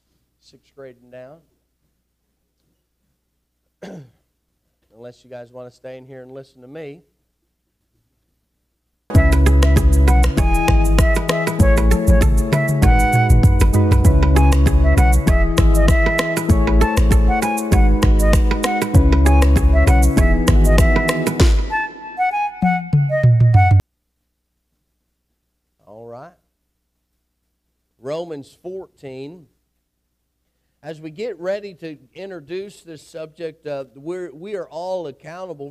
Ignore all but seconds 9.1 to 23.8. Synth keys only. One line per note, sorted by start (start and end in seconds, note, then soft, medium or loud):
9.10 10.17 C#3 medium
9.10 9.30 G#5 medium
9.15 10.18 C#4 medium
9.15 10.18 E4 medium
9.15 10.19 B4 medium
10.36 11.15 E3 medium
10.36 11.15 E4 medium
10.36 11.16 G#4 medium
10.36 11.16 D#5 medium
11.28 11.55 E3 medium
11.28 11.55 E4 medium
11.28 11.56 G#4 medium
11.28 11.56 D#5 medium
11.58 12.62 A3 medium
11.58 12.63 E4 medium
11.58 12.63 G#4 medium
11.58 11.68 B4 medium
11.68 12.67 C#5 medium
12.81 13.60 G#3 medium
12.81 13.60 D#4 medium
12.81 13.61 F#4 medium
12.81 12.90 A#4 medium
12.90 13.64 B4 medium
13.73 14.00 G#3 medium
13.73 14.00 D#4 medium
13.73 14.00 F#4 medium
13.73 14.01 B4 medium
14.03 14.30 C#3 medium
14.03 14.31 C#4 medium
14.03 14.31 E4 medium
14.03 14.31 B4 loud
14.34 15.27 C#3 medium
14.34 15.27 C#4 medium
14.34 15.25 E4 medium
14.34 15.28 C#5 medium
15.26 15.53 E3 medium
15.26 15.53 E4 medium
15.26 15.53 G#4 medium
15.26 15.54 D#5 medium
15.56 16.35 E3 medium
15.56 16.36 E4 medium
15.56 16.36 G#4 medium
15.56 16.36 E5 medium
16.48 16.75 A3 medium
16.48 16.75 E4 medium
16.48 16.76 G#4 medium
16.48 16.76 C#5 loud
16.79 17.71 A3 medium
16.79 17.72 E4 medium
16.79 17.72 G#4 medium
16.79 16.88 C5 medium
16.88 17.76 C#5 medium
17.71 17.98 G#3 medium
17.71 17.98 D#4 medium
17.71 17.98 F#4 medium
17.71 17.99 B4 medium
18.02 18.80 G#3 medium
18.02 18.81 D#4 medium
18.02 18.81 F#4 medium
18.02 18.81 B4 medium
18.93 19.20 C#3 medium
18.93 19.20 C#4 medium
18.93 19.21 E4 medium
18.93 19.21 B4 loud
19.24 20.16 C#3 medium
19.24 20.17 C#4 medium
19.24 20.17 E4 medium
19.24 20.18 C#5 medium
20.16 20.43 E3 medium
20.16 20.43 B3 medium
20.16 20.43 D#4 medium
20.16 20.44 G#4 medium
20.46 21.26 D#3 medium
20.46 21.25 E3 medium
20.46 21.26 B3 medium
20.46 20.55 E4 medium
20.55 21.30 F#4 medium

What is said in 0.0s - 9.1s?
Sixth grade and down. Unless you guys want to stay in here and listen to me.